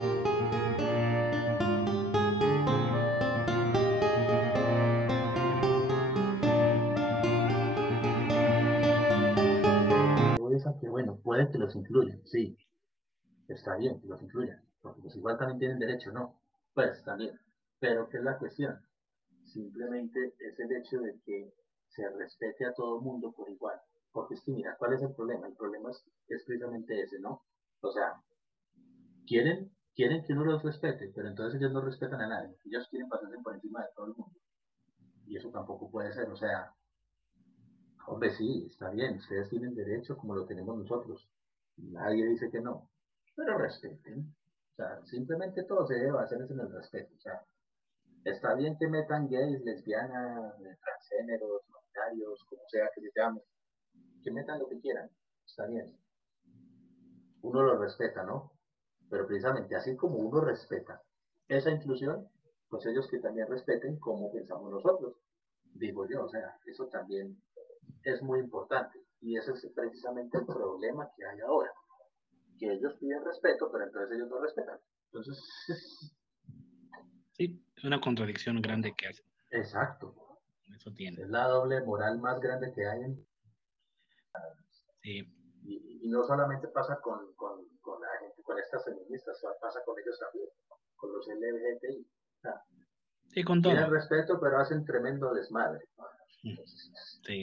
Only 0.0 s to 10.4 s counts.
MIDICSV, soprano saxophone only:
0, 0, Header, 1, 2, 480
1, 0, Start_track
1, 0, Tempo, 536193
1, 713, Time_signature, 7, 3, 24, 8
1, 9281, End_track
2, 0, Start_track
2, 0, Title_t, "Soprano saxophone"
2, 0, Program_c, 0, 64
2, 0, Note_on_c, 0, 70, 57
2, 227, Note_on_c, 0, 68, 53
2, 240, Note_off_c, 0, 70, 0
2, 459, Note_on_c, 0, 70, 61
2, 473, Note_off_c, 0, 68, 0
2, 704, Note_off_c, 0, 70, 0
2, 710, Note_on_c, 0, 74, 69
2, 1637, Note_off_c, 0, 74, 0
2, 2391, Note_on_c, 0, 72, 74
2, 2500, Note_off_c, 0, 72, 0
2, 2630, Note_on_c, 0, 74, 86
2, 3080, Note_off_c, 0, 74, 0
2, 3345, Note_on_c, 0, 75, 90
2, 4076, Note_on_c, 0, 74, 84
2, 4090, Note_off_c, 0, 75, 0
2, 4552, Note_on_c, 0, 72, 64
2, 4565, Note_off_c, 0, 74, 0
2, 5514, Note_off_c, 0, 72, 0
2, 5769, Note_on_c, 0, 74, 69
2, 6236, Note_on_c, 0, 77, 74
2, 6250, Note_off_c, 0, 74, 0
2, 6706, Note_on_c, 0, 79, 77
2, 6720, Note_off_c, 0, 77, 0
2, 7190, Note_off_c, 0, 79, 0
2, 7432, Note_on_c, 0, 74, 96
2, 8392, Note_on_c, 0, 75, 87
2, 8405, Note_off_c, 0, 74, 0
2, 8632, Note_off_c, 0, 75, 0
2, 8637, Note_on_c, 0, 74, 75
2, 8871, Note_on_c, 0, 72, 85
2, 8885, Note_off_c, 0, 74, 0
2, 9281, Note_off_c, 0, 72, 0
2, 9281, End_track
0, 0, End_of_file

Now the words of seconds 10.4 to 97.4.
voy es a que, bueno, puede que los incluyan, sí, está bien que los incluyan, porque pues igual también tienen derecho, ¿no? Pues también, pero ¿qué es la cuestión? Simplemente es el hecho de que se respete a todo el mundo por igual, porque es que mira, ¿cuál es el problema? El problema es, precisamente ese, ¿no? O sea, quieren quieren que uno los respete, pero entonces ellos no respetan a nadie. Ellos quieren pasarse por encima de todo el mundo. Y eso tampoco puede ser. O sea, hombre, sí, está bien, ustedes tienen derecho como lo tenemos nosotros. Nadie dice que no, pero respeten. O sea, simplemente todo se debe hacer en el respeto. O sea, está bien que metan gays, lesbianas, transgéneros, no como sea que se llame, que metan lo que quieran, está bien. Uno lo respeta, ¿no? Pero precisamente así como uno respeta esa inclusión, pues ellos que también respeten cómo pensamos nosotros, digo yo, o sea, eso también es muy importante. Y ese es precisamente el problema que hay ahora, que ellos piden respeto, pero entonces ellos no respetan. Entonces... Sí, es una contradicción grande que hacen. Exacto. Eso tiene. Es la doble moral más grande que hay en... Sí. Y, no solamente pasa con, con, con la con estas feministas, pasa con ellos también, con los LGBTI. sí, con todo. Tienen respeto, pero hacen tremendo desmadre. Sí,